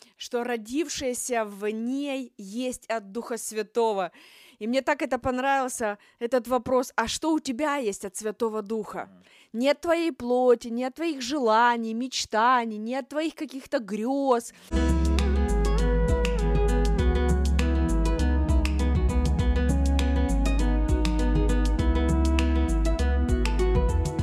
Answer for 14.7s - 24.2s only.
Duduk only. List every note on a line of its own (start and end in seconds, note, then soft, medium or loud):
14.70 15.20 E4 loud
15.19 15.28 G#4 loud
15.27 15.36 F#4 medium
15.35 15.81 G#4 loud
15.79 16.41 B4 loud
16.40 17.01 G#4 loud
17.00 17.42 F#4 loud
17.59 18.20 E4 loud
18.19 19.09 D#4 loud
19.69 20.60 C#4 loud
20.59 21.77 D#4 loud
21.78 22.95 E4 loud
22.98 23.85 B3 loud
24.18 24.23 B3 loud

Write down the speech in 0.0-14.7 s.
что родившееся в ней есть от Духа Святого. И мне так это понравился, этот вопрос, а что у тебя есть от Святого Духа? Не от твоей плоти, не от твоих желаний, мечтаний, не от твоих каких-то грез